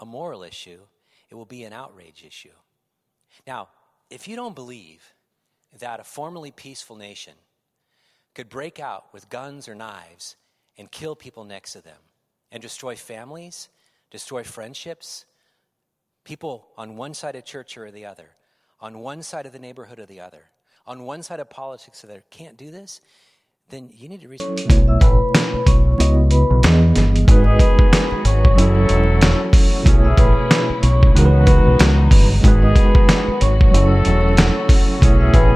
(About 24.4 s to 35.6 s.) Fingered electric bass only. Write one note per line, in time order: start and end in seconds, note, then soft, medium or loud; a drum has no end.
24.70 24.97 B1 loud
25.02 25.18 A1 medium
25.53 muted fingered electric bass stroke soft
25.67 25.94 B1 medium
25.99 26.43 C#2 loud
26.50 26.62 B1 medium
26.64 26.91 E2 loud
26.96 27.24 G1 medium
27.28 27.56 G#1 loud
28.12 muted fingered electric bass stroke soft
28.25 28.52 G#1 medium
28.57 28.85 F#1 loud
28.90 29.33 E1 medium
29.86 30.14 B1 loud
30.18 30.34 A1 medium
30.70 muted fingered electric bass stroke soft
30.83 31.10 B1 medium
31.15 31.59 C#2 loud
31.66 31.78 B1 medium
31.80 32.07 C#2 loud
32.11 32.39 G1 loud
32.44 32.72 G#1 loud
33.28 muted fingered electric bass stroke soft
33.42 33.69 G#1 loud
33.74 34.01 F#1 loud
34.06 34.49 E1 medium
35.02 35.30 B1 medium
35.34 35.50 A1 loud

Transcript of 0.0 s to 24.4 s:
a moral issue, it will be an outrage issue. Now, if you don't believe that a formerly peaceful nation could break out with guns or knives and kill people next to them and destroy families, destroy friendships, People on one side of church or the other, on one side of the neighborhood or the other, on one side of politics or the other, can't do this, then you need to read